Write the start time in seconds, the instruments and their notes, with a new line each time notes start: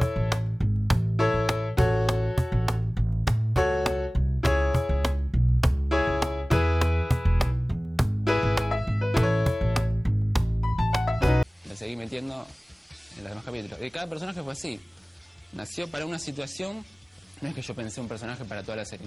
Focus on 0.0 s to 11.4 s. Already playing: grand piano E4 A4 C#5
0.01 cajon bass
0.16 upright bass A1
0.32 cajon slap
0.46 cajon slap
0.60 upright bass G#1, cajon slap
0.76 cajon slap
0.90 upright bass A1, cajon bass, cajon slap
1.19 grand piano E4 A4 C#5, cajon slap
1.33 upright bass A1
1.49 cajon slap
1.77 upright bass A1, grand piano F#4 A4 C#5, cajon bass
2.09 cajon slap
2.38 cajon bass
2.52 upright bass A1
2.68 cajon slap
2.83 cajon slap
2.97 upright bass A1, cajon slap
3.12 cajon slap
3.27 upright bass A2, cajon bass, cajon slap
3.56 upright bass C#2, grand piano F#4 A4 C#5, cajon bass, cajon slap
3.86 cajon slap
4.15 upright bass C2, cajon slap
4.43 upright bass C#2, grand piano E4 G#4 C#5, cajon bass, cajon slap
4.74 cajon bass
4.89 upright bass C#2
5.05 cajon slap
5.19 cajon slap
5.34 upright bass B1, cajon slap
5.49 cajon slap
5.63 upright bass C#2, cajon bass, cajon slap
5.91 grand piano E4 G#4 C#5, cajon slap
6.07 upright bass C#2
6.22 cajon slap
6.50 upright bass E2, grand piano E4 G#4 B4, cajon bass
6.81 cajon slap
7.11 cajon bass
7.25 upright bass E1
7.40 upright bass B1, cajon slap
7.55 cajon slap
7.69 upright bass E2, cajon slap
7.85 cajon slap
7.99 upright bass G#1, cajon bass, cajon slap
8.27 grand piano E4 G#4 B4
8.43 upright bass G#1
8.57 grand piano G#5, cajon slap
8.71 grand piano E5
8.87 upright bass G#1, cajon slap
9.01 grand piano B4
9.14 upright bass A1, grand piano E4 A4 B4, cajon bass, cajon slap
9.23 grand piano C#5
9.46 cajon bass
9.61 upright bass A1
9.76 cajon slap
9.91 cajon slap
10.05 upright bass G#1, cajon slap
10.21 cajon slap
10.35 upright bass A1, cajon bass, cajon slap
10.63 grand piano B5, cajon slap
10.78 upright bass A1, grand piano A5
10.93 grand piano F#5, cajon slap
11.07 grand piano E5
11.21 upright bass B1, grand piano C#4 F#4 B4, cajon bass
11.27 grand piano D#4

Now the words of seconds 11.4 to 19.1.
le seguí metiendo en los demás capítulos. Y cada personaje fue así. Nació para una situación. No es que yo pensé un personaje para toda la serie.